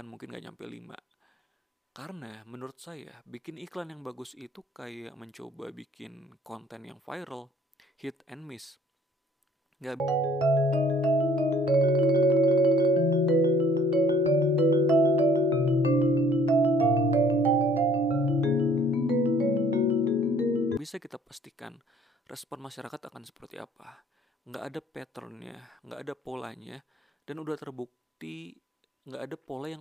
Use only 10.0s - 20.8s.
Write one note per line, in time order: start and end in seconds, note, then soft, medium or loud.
10.00 10.35 C#3 medium
10.08 10.34 B4 soft
10.08 10.39 F#5 medium
10.24 10.40 G#4 soft
10.41 11.65 C#3 medium
10.41 10.72 E5 medium
10.57 10.82 G#4 soft
10.73 10.98 D#4 soft
10.73 11.04 D#5 medium
10.90 11.15 G#4 soft
11.04 11.30 D#4 soft
11.04 11.35 E5 medium
11.20 11.37 E4 soft
11.38 11.63 D#4 soft
11.38 11.68 D#5 medium
11.53 11.68 G#4 soft
11.68 12.91 C#3 medium
11.68 11.74 C#5 medium
11.74 11.81 C#5 medium
11.81 12.09 F#4 soft
11.81 11.89 C#5 medium
11.89 11.95 C#5 medium
11.95 12.25 E4 medium
11.95 12.03 C#5 medium
12.03 12.09 C#5 medium
12.09 12.16 C#5 medium
12.15 12.41 F#4 soft
12.15 12.23 C#5 medium
12.23 12.30 C#5 medium
12.30 12.57 E4 soft
12.30 12.37 C#5 medium
12.37 12.43 C#5 medium
12.43 12.51 C#5 medium
12.48 12.64 F#4 soft
12.48 12.58 C#5 medium
12.58 12.65 C#5 medium
12.65 12.90 E4 soft
12.65 12.71 C#5 medium
12.71 12.78 C#5 medium
12.78 12.96 F#4 soft
12.78 12.85 C#5 medium
12.85 12.91 C#5 medium
12.96 14.21 E3 medium
13.13 13.38 F#4 soft
13.28 13.54 E4 soft
13.28 13.90 B4 medium
13.44 13.70 F#4 soft
13.60 13.86 E4 soft
13.77 13.93 F#4 soft
13.93 14.18 E4 soft
13.93 14.23 C#5 medium
14.09 14.25 F#4 medium
14.26 15.49 D3 medium
14.26 14.56 D5 medium
14.42 14.67 F#4 soft
14.58 14.83 E4 medium
14.58 14.88 B4 medium
14.73 14.98 F#4 soft
14.89 15.15 E4 medium
14.89 15.20 E5 medium
15.05 15.21 F#4 soft
15.18 15.45 E4 soft
15.18 15.51 D5 medium
15.36 15.52 F#4 soft
15.52 16.77 C3 medium
15.68 15.94 E4 soft
15.85 16.11 D4 medium
15.85 16.47 C5 medium
16.02 16.27 E4 soft
16.17 16.43 D4 soft
16.32 16.49 E4 soft
16.48 16.74 D4 soft
16.48 16.80 E5 medium
16.65 16.81 E4 soft
16.80 18.07 A#2 medium
16.80 17.12 F5 medium
16.97 17.23 D4 soft
17.13 17.39 C5 soft
17.13 17.45 D5 medium
17.30 17.56 D4 soft
17.45 17.72 C5 soft
17.45 17.77 G5 medium
17.61 17.78 D5 soft
17.76 18.03 C5 soft
17.76 18.09 F5 medium
17.94 18.11 D4 soft
18.11 19.37 C#3 medium
18.28 18.53 E4 soft
18.43 18.70 A#3 soft
18.43 19.05 G#4 medium
18.60 18.85 E4 soft
18.78 19.03 A#3 soft
18.94 19.09 B3 soft
19.09 19.35 A#3 soft
19.09 19.40 B4 medium
19.26 19.51 E4 soft
19.40 19.67 G#3 soft
19.40 19.72 C#5 medium
19.57 19.83 E4 soft
19.73 19.99 A#3 soft
19.73 20.05 F#4 medium
19.90 20.16 E4 soft
20.07 20.33 A#3 soft
20.07 20.38 G#4 soft
20.23 20.39 B3 soft
20.39 20.66 A#3 soft
20.39 20.71 A#4 soft
20.56 20.73 E4 soft
20.71 20.77 G#2 soft
20.71 20.77 G#4 medium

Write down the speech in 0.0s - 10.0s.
mungkin gak nyampe 5. Karena menurut saya, bikin iklan yang bagus itu kayak mencoba bikin konten yang viral, hit and miss. Gak